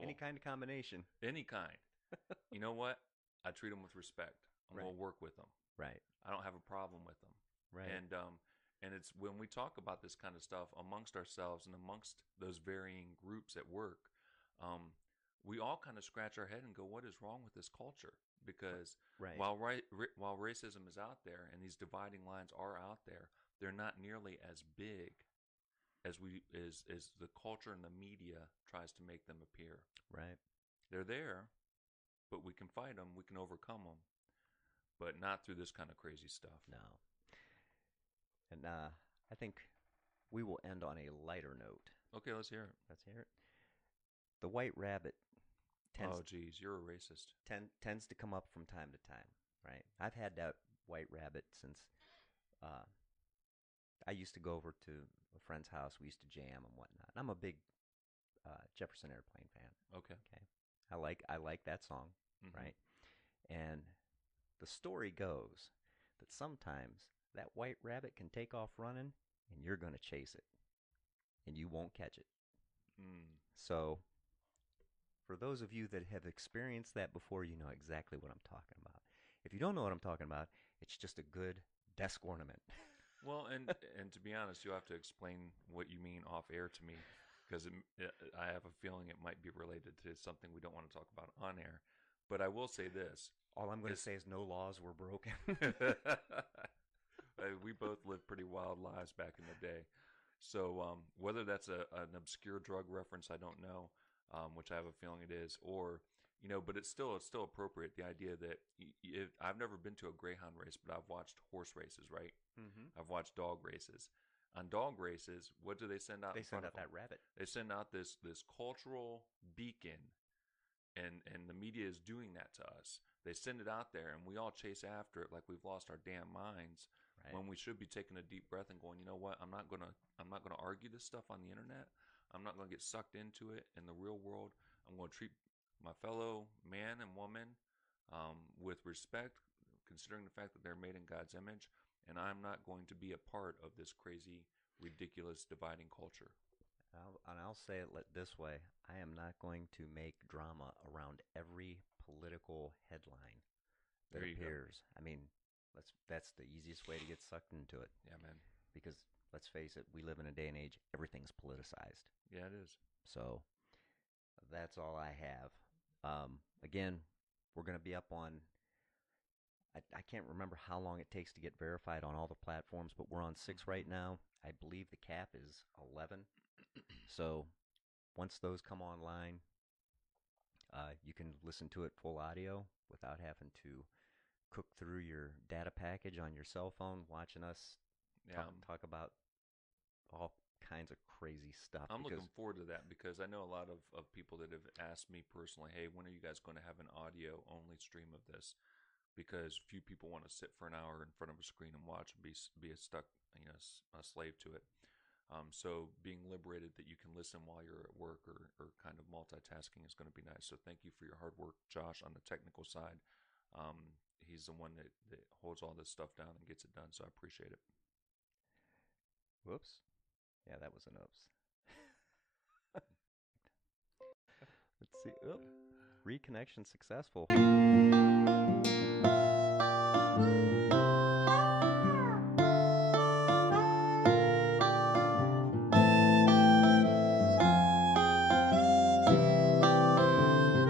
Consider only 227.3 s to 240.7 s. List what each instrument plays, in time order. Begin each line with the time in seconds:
Already playing: steel-string acoustic guitar D4
227.35 steel-string acoustic guitar A#2 F4, cello A#3, five-string banjo F4
227.72 steel-string acoustic guitar A#3 D4 F4
227.92 five-string banjo G4
228.27 five-string banjo F4
228.48 steel-string acoustic guitar G3
228.64 steel-string acoustic guitar A#3
228.81 steel-string acoustic guitar D4
229.03 steel-string acoustic guitar A#2, five-string banjo F4, harmonica E5
229.60 five-string banjo G4, harmonica D5
229.94 steel-string acoustic guitar D4, five-string banjo F4
230.16 steel-string acoustic guitar A2, harmonica A#4
230.51 steel-string acoustic guitar A#2
230.71 steel-string acoustic guitar C3, five-string banjo E4, harmonica C5
231.27 five-string banjo G4, harmonica D5
231.62 steel-string acoustic guitar D4, five-string banjo E4
231.83 steel-string acoustic guitar G3
232.38 steel-string acoustic guitar D3, five-string banjo F4, harmonica E5
232.94 five-string banjo A4, harmonica D5
233.28 five-string banjo F4, steel-string acoustic guitar F4
233.51 steel-string acoustic guitar D4, harmonica A4
234.05 steel-string acoustic guitar A#2, five-string banjo F4, harmonica A#4
234.60 five-string banjo G4, harmonica D5
234.95 steel-string acoustic guitar D4, five-string banjo F4
235.18 steel-string acoustic guitar C3
235.53 steel-string acoustic guitar A#2
235.72 steel-string acoustic guitar A2 E3 A3 C4 E4, five-string banjo E4, harmonica A5
236.27 five-string banjo G4, harmonica G5
236.63 steel-string acoustic guitar C4, five-string banjo E4
236.83 steel-string acoustic guitar A2, harmonica E5
237.20 steel-string acoustic guitar G2
237.40 steel-string acoustic guitar F2, five-string banjo F4, harmonica G#5
237.95 five-string banjo G#4, harmonica G5
238.30 steel-string acoustic guitar C4, five-string banjo F4
238.51 steel-string acoustic guitar G3, harmonica F5
239.07 steel-string acoustic guitar C3 E3 G3 C4, five-string banjo E4, harmonica E5
239.11 steel-string acoustic guitar E4
239.63 five-string banjo G4, harmonica D5
239.97 steel-string acoustic guitar C4, five-string banjo E4, harmonica C5
240.18 steel-string acoustic guitar D3
240.54 steel-string acoustic guitar C3
240.66 harmonica A#4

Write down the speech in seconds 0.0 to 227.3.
any kind of combination. any kind. you know what? I treat them with respect. I'm Right. going to work with them. Right. I don't have a problem with them. Right. And um and it's when we talk about this kind of stuff amongst ourselves and amongst those varying groups at work, um, we all kind of scratch our head and go, "What is wrong with this culture?" Because right. while right, while racism is out there and these dividing lines are out there, they're not nearly as big as we as as the culture and the media tries to make them appear. right. They're there, but we can fight them, we can overcome them, but not through this kind of crazy stuff. No. And uh, I think we will end on a lighter note. Okay, let's hear it. Let's hear it. The white rabbit tends oh, geez, you're a racist. ten, tends to come up from time to time, right? I've had that white rabbit since uh, I used to go over to a friend's house. We used to jam and whatnot. And I'm a big uh, Jefferson Airplane fan. Okay, Okay, I like I like that song, Mhm. right? And the story goes that sometimes that white rabbit can take off running, and you're going to chase it, and you won't catch it. Mm. So, for those of you that have experienced that before, you know exactly what I'm talking about. If you don't know what I'm talking about, it's just a good desk ornament. Well, and and to be honest, you'll have to explain what you mean off air to me because I have a feeling it might be related to something we don't want to talk about on air. But I will say this: All I'm going to say is no laws were broken. Uh, we both lived pretty wild lives back in the day. So um, whether that's a, an obscure drug reference, I don't know, um, which I have a feeling it is, or you know, but it's still it's still appropriate. The idea that I've never been to a greyhound race, but I've watched horse races, right? mm-hmm. I've watched dog races. On dog races, what do they send out? They send out that rabbit. They send out this this cultural beacon, and and the media is doing that to us. They send it out there, and we all chase after it like we've lost our damn minds. Right. When we should be taking a deep breath and going, you know what? I'm not gonna I'm not gonna argue this stuff on the internet. I'm not gonna get sucked into it in the real world. I'm gonna treat my fellow man and woman um, with respect, considering the fact that they're made in God's image, and I'm not going to be a part of this crazy, ridiculous dividing culture. I'll, and I'll say it this way: I am not going to make drama around every political headline that you go. appears. I mean, let's that's the easiest way to get sucked into it Yeah, man. because let's face it, we live in a day and age everything's politicized. Yeah, it is. So that's all I have. Um, again, we're going to be up on. I, I can't remember how long it takes to get verified on all the platforms, but we're on six right now. I believe the cap is 11. so once those come online, uh, you can listen to it full audio without having to cook through your data package on your cell phone, watching us Yeah, talk, talk about all kinds of crazy stuff. I'm looking forward to that because I know a lot of, of people that have asked me personally, hey, when are you guys going to have an audio only stream of this? Because few people want to sit for an hour in front of a screen and watch and be be a stuck, you know, a slave to it. Um, so being liberated that you can listen while you're at work or, or kind of multitasking is going to be nice. So thank you for your hard work, Josh, on the technical side. Um, he's the one that, that holds all this stuff down and gets it done. So I appreciate it. Whoops. Yeah, that was an oops. Let's see. Oh, reconnection successful.